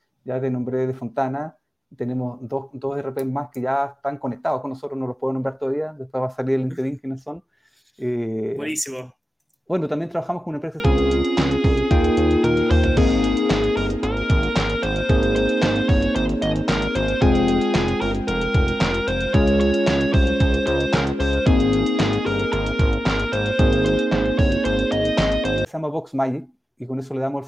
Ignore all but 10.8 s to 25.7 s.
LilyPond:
<<
  \new Staff \with { instrumentName = "Lead electric guitar" } { \time 4/4 \key aes \major \tempo 4 = 113 aes'2. bes'8 c''8 | aes'4. bes'8 bes'4. c''8~ | c''8 c''8 c''8 des''8 c''8 ees''8 bes'8 c''8 | aes'4. bes'8 bes'4. c''8 |
des''8 des''4 c''4 c''8 bes'8 c''8 | aes'4. bes'8 bes'4. c''8~ | c''8 c''4 des''8 c''8 ees''8 ees''8 c''8 | }
  \new Staff \with { instrumentName = "Tine electric piano" } { \time 4/4 \key aes \major <c' des' f' aes'>2 <bes ees' f' g''>2 | <bes c' ees' aes'>1 | <bes c' ees' aes'>1 | <aes c' f' g''>1 |
<aes des' f' aes'>1 | <bes c' ees' aes'>1 | <bes c' ees' aes'>1 | }
  \new Staff \with { instrumentName = "Analog synth bass" } { \clef bass \time 4/4 \key aes \major des,4 des,8 c,8 ees,8 ees,8 ees,8 ees,8 | aes,,4 aes,,8 g,,8 aes,,8 aes,,8 aes,,8 aes,,8 | aes,,4 aes,,8 g,,8 aes,,8 aes,,8 aes,,8 aes,,8 | f,,4 f,,8 g,,8 f,,8 f,,8 f,,8 f,,8 |
des,4 des,8 c,8 des,8 des,8 des,8 des,8 | aes,,4 aes,,8 g,,8 aes,,8 aes,,8 aes,,8 aes,,8 | aes,,4 aes,,8 g,,8 aes,,8 aes,,8 aes,,8 aes,,8 | }
  \new DrumStaff \with { instrumentName = "Drums" } \drummode { \time 4/4 <hh bd>16 hh16 hh16 hh16 <hc hh sn>16 hh16 <hho bd>16 hh16 <hh bd>16 hh16 hh16 hh16 <hh tommh>16 hh16 <hho toml>16 <hh tomfh>16 | <cymc hh bd>16 hh16 hh16 hh16 <hc hh sn>16 hh16 hho16 hh16 hh16 hh16 <hh bd>16 hh16 <hc hh sn>16 hh16 hh16 hh16 | <hh bd>16 hh16 hh16 hh16 <hc hh sn>16 hh16 <hho bd>16 hh16 hh16 hh16 hh16 hh16 <hc hh sn>16 hh16 hh16 hh16 | <hh bd>16 hh16 hh16 hh16 <hc hh sn>16 hh16 hho16 hh16 hh16 hh16 <hh bd>16 hh16 <hc hh sn>16 hh16 hh16 hh16 |
<hh bd>16 hh16 hh16 hh16 <hc hh sn>16 hh16 <hho bd>16 hh16 <hh bd>16 hh16 hh16 hh16 <hc hh sn>16 hh16 hho16 hh16 | <hh bd>16 hh16 hh16 hh16 <hc hh sn>16 hh16 hho16 hh16 hh16 hh16 <hh bd>16 hh16 <hc hh sn>16 hh16 hh16 hh16 | <hh bd>16 hh16 hh16 hh16 <hc hh sn>16 hh16 <hho bd>16 hh16 hh16 hh16 hh16 hh16 <hc hh sn>16 hh16 hh16 hh16 | }
>>